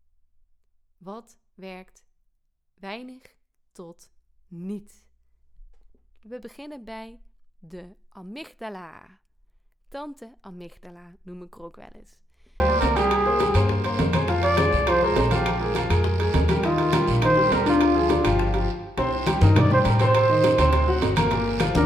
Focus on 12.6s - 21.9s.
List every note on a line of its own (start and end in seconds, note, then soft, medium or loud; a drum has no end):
12.60 12.79 D2 loud
12.60 12.80 C5 loud
12.67 12.79 A#3 medium
12.67 12.80 A#4 medium
12.67 12.80 D5 medium
12.67 high bongo soft
12.67 high conga soft
12.80 13.50 C2 medium
12.80 12.94 A#3 medium
12.80 12.98 A#4 loud
12.80 12.94 A#4 medium
12.80 12.94 D5 medium
12.80 high bongo soft
12.80 low bongo medium
12.80 high conga soft
12.80 high timbale medium
12.80 low timbale medium
12.80 short guiro medium
12.96 13.20 G3 medium
12.96 13.20 G4 medium
12.96 13.84 G#4 loud
12.96 13.20 G5 medium
12.96 high bongo soft
12.96 high timbale medium
12.96 short guiro medium
13.11 high bongo medium
13.11 high conga soft
13.11 high timbale medium
13.11 claves soft
13.26 13.38 A#3 medium
13.26 13.38 A#4 medium
13.26 13.38 C5 medium
13.26 high bongo soft
13.26 high conga soft
13.39 13.52 G3 medium
13.39 13.53 G4 medium
13.39 13.53 G5 medium
13.39 high bongo medium
13.39 high conga soft
13.39 high timbale medium
13.39 low timbale medium
13.39 short guiro medium
13.54 13.96 G2 medium
13.54 13.79 A#3 medium
13.54 13.79 A#4 medium
13.54 13.79 C5 medium
13.54 high conga soft
13.54 high timbale medium
13.54 short guiro medium
13.54 claves medium
13.69 high bongo medium
13.69 high conga soft
13.69 long guiro medium
13.84 14.09 A#3 medium
13.84 14.09 A#4 medium
13.84 14.09 C5 medium
13.84 high bongo soft
13.84 high conga soft
13.84 high timbale medium
13.98 14.67 F2 medium
13.98 high bongo soft
13.98 low bongo medium
13.98 high conga medium
13.98 high timbale medium
13.98 low timbale medium
13.98 short guiro medium
14.13 14.26 G#3 medium
14.13 14.26 G#4 medium
14.13 14.26 C5 medium
14.13 high bongo soft
14.13 high conga medium
14.13 high timbale loud
14.13 short guiro medium
14.13 claves medium
14.28 14.52 F3 medium
14.28 14.53 F4 medium
14.28 14.53 F5 medium
14.28 high bongo medium
14.28 high conga soft
14.28 high timbale medium
14.28 long guiro medium
14.43 14.91 D5 loud
14.43 high bongo soft
14.43 high conga soft
14.43 high timbale medium
14.57 14.82 G#3 medium
14.57 14.82 G#4 medium
14.57 14.82 C5 medium
14.57 high bongo medium
14.57 high conga medium
14.57 high timbale medium
14.57 low timbale medium
14.57 short guiro medium
14.57 claves medium
14.72 15.13 C2 medium
14.72 short guiro medium
14.87 14.99 F3 medium
14.87 14.99 F4 medium
14.87 15.06 C5 medium
14.87 14.99 F5 medium
14.87 high bongo medium
14.87 high conga soft
14.87 high timbale medium
14.87 long guiro medium
14.87 claves medium
15.02 15.14 G#3 medium
15.02 15.14 G#4 medium
15.02 15.32 A#4 medium
15.02 15.14 C5 medium
15.02 high bongo soft
15.02 high conga soft
15.16 15.85 A#1 medium
15.16 15.28 G#3 medium
15.16 15.28 G#4 medium
15.16 15.29 C5 medium
15.16 high bongo soft
15.16 low bongo medium
15.16 high conga soft
15.16 high timbale medium
15.16 low timbale medium
15.16 short guiro medium
15.31 15.55 F3 medium
15.31 15.55 F4 medium
15.31 15.74 G4 medium
15.31 15.55 F5 medium
15.31 high bongo soft
15.31 high conga medium
15.31 high timbale medium
15.31 short guiro medium
15.46 high bongo medium
15.46 high conga soft
15.46 high timbale medium
15.46 long guiro medium
15.46 claves medium
15.60 15.72 G#3 medium
15.60 15.73 G#4 medium
15.60 15.73 A#4 medium
15.60 high bongo soft
15.60 high conga soft
15.75 15.87 F3 medium
15.75 15.87 F4 medium
15.75 15.88 F5 medium
15.75 high bongo medium
15.75 high conga medium
15.75 high timbale medium
15.75 low timbale medium
15.75 short guiro medium
15.90 16.31 F2 medium
15.90 16.14 G#3 medium
15.90 16.14 G#4 medium
15.90 16.14 A#4 medium
15.90 high conga soft
15.90 high timbale medium
15.90 short guiro medium
15.90 claves medium
16.04 high bongo medium
16.04 high conga soft
16.04 long guiro medium
16.19 16.43 G#3 medium
16.19 16.44 G#4 medium
16.19 16.44 A#4 medium
16.19 high bongo soft
16.19 high conga soft
16.19 high timbale medium
16.34 17.02 D#2 medium
16.34 high bongo soft
16.34 low bongo medium
16.34 high conga medium
16.34 high timbale medium
16.34 low timbale medium
16.34 short guiro medium
16.48 16.61 G3 medium
16.48 16.61 G4 medium
16.48 16.61 A#4 medium
16.48 high bongo soft
16.48 high conga medium
16.48 high timbale medium
16.48 short guiro medium
16.48 claves medium
16.63 16.88 D#3 medium
16.63 16.88 D#4 medium
16.63 17.19 F4 loud
16.63 16.88 D#5 medium
16.63 high bongo medium
16.63 high conga soft
16.63 high timbale medium
16.63 long guiro medium
16.78 high bongo soft
16.78 high conga soft
16.78 high timbale medium
16.92 17.17 G3 medium
16.92 17.18 G4 medium
16.92 17.18 A#4 medium
16.92 high bongo medium
16.92 high conga medium
16.92 high timbale loud
16.92 low timbale medium
16.92 short guiro medium
16.92 claves medium
17.08 17.48 A#1 medium
17.08 short guiro medium
17.22 17.34 D#3 medium
17.22 17.34 D#4 medium
17.22 17.54 C5 loud
17.22 17.35 D#5 medium
17.22 high bongo medium
17.22 high conga soft
17.22 high timbale medium
17.22 long guiro medium
17.22 claves medium
17.37 17.49 G3 medium
17.37 17.49 G4 medium
17.37 17.49 A#4 medium
17.37 high bongo soft
17.37 high conga soft
17.51 18.19 D2 medium
17.51 17.64 G3 medium
17.51 17.64 G4 medium
17.51 17.64 A#4 medium
17.51 17.67 A#4 medium
17.51 high bongo soft
17.51 low bongo medium
17.51 high conga soft
17.51 high timbale medium
17.51 low timbale medium
17.51 short guiro medium
17.66 17.90 D3 medium
17.66 17.90 D4 medium
17.66 18.52 F4 medium
17.66 17.90 D5 medium
17.66 high bongo soft
17.66 high timbale medium
17.66 short guiro medium
17.81 high bongo medium
17.81 high conga soft
17.81 high timbale medium
17.81 long guiro medium
17.81 claves medium
17.95 18.07 F3 medium
17.95 18.07 F4 medium
17.95 18.07 G#4 medium
17.95 high bongo soft
17.95 high conga soft
18.09 18.21 D3 medium
18.09 18.22 D4 medium
18.09 18.22 D5 medium
18.09 high bongo medium
18.09 high conga medium
18.09 high timbale medium
18.09 low timbale medium
18.09 short guiro medium
18.24 18.66 G1 medium
18.24 18.48 F3 medium
18.24 18.48 F4 medium
18.24 18.49 G4 medium
18.24 high conga soft
18.24 high timbale medium
18.24 short guiro medium
18.24 claves medium
18.39 high bongo medium
18.39 high conga soft
18.39 long guiro medium
18.54 18.66 F3 medium
18.54 18.66 F4 medium
18.54 18.66 G4 medium
18.54 high bongo soft
18.54 high conga soft
18.54 high timbale medium
18.97 19.38 C2 medium
18.97 19.22 C3 medium
18.97 19.22 C4 medium
18.97 19.22 C5 medium
18.97 high bongo medium
18.97 high conga soft
18.97 high timbale medium
18.97 long guiro medium
19.12 high bongo soft
19.12 high conga soft
19.26 19.39 G3 medium
19.26 19.39 G4 medium
19.26 19.40 G5 medium
19.26 high bongo medium
19.26 high conga medium
19.26 high timbale medium
19.26 short guiro medium
19.26 claves medium
19.41 19.82 G2 loud
19.41 19.66 D#3 medium
19.41 19.66 D#4 medium
19.41 19.60 A#4 medium
19.41 19.66 D#5 medium
19.41 high conga medium
19.41 short guiro medium
19.55 19.72 D5 loud
19.55 high bongo medium
19.55 high conga soft
19.55 low conga loud
19.55 high timbale medium
19.55 long guiro medium
19.55 claves medium
19.71 19.95 G3 medium
19.71 19.95 G4 medium
19.71 19.79 C5 medium
19.71 19.95 G5 medium
19.71 high bongo soft
19.71 high conga soft
19.71 low conga medium
19.85 20.53 A2 medium
19.85 high bongo soft
19.85 low bongo medium
19.85 high conga soft
19.85 high timbale medium
19.85 short guiro medium
19.89 20.06 A#4 medium
19.99 20.24 C3 medium
19.99 20.25 C4 medium
19.99 20.25 C5 medium
19.99 high bongo soft
19.99 high conga soft
19.99 high timbale medium
19.99 short guiro medium
20.04 20.90 C5 loud
20.14 high bongo medium
20.14 high conga soft
20.14 high timbale medium
20.14 long guiro medium
20.14 claves medium
20.29 20.53 D#3 medium
20.29 20.54 D#4 medium
20.29 20.54 D#5 medium
20.29 high bongo soft
20.29 high conga soft
20.44 high bongo medium
20.44 high conga medium
20.44 high timbale medium
20.44 short guiro medium
20.58 20.99 D2 loud
20.58 20.83 C3 medium
20.58 20.83 C4 medium
20.58 20.83 C5 medium
20.58 high conga soft
20.58 high timbale medium
20.58 short guiro medium
20.58 claves medium
20.73 high bongo medium
20.73 high conga soft
20.73 high timbale medium
20.73 long guiro medium
20.87 21.12 F#3 medium
20.87 21.12 F#4 medium
20.87 21.12 F#5 medium
20.87 high bongo soft
20.87 high conga soft
21.02 21.70 G1 medium
21.02 high bongo soft
21.02 low bongo medium
21.02 high conga soft
21.02 high timbale medium
21.02 low timbale medium
21.02 short guiro medium
21.16 21.29 A#3 medium
21.16 21.29 A#4 medium
21.16 21.29 A#5 medium
21.16 high bongo soft
21.16 high conga medium
21.16 high timbale loud
21.16 short guiro medium
21.16 claves medium
21.30 21.55 A#2 medium
21.30 21.56 A#3 medium
21.30 21.56 A#4 medium
21.30 high bongo medium
21.30 high conga soft
21.30 high timbale medium
21.30 long guiro medium
21.46 high bongo soft
21.46 high conga soft
21.60 21.72 F3 medium
21.60 21.73 F4 medium
21.60 21.73 F5 medium
21.60 high bongo medium
21.60 high conga medium
21.60 high timbale medium
21.60 short guiro medium
21.60 claves medium
21.75 21.86 D2 medium
21.75 21.86 D3 medium
21.75 21.86 D4 medium
21.75 21.86 A#4 medium
21.75 21.86 D5 medium
21.75 high conga loud
21.75 short guiro medium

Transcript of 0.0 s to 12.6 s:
Wat werkt weinig tot niet? We beginnen bij de amygdala. Tante amygdala noem ik er ook wel eens.